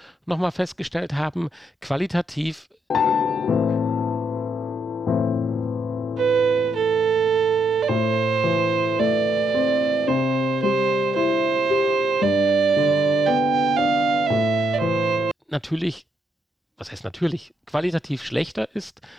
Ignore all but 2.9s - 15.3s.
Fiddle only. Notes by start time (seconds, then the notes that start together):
6.17 B4
6.76 A4
7.82 D5
7.88 C5
8.99 D5
10.07 C5
10.62 C5
11.16 C5
12.22 D5
13.27 G5
13.77 F5
14.27 E5
14.73 D5
14.78 C5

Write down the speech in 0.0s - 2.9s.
nochmal festgestellt haben, qualitativ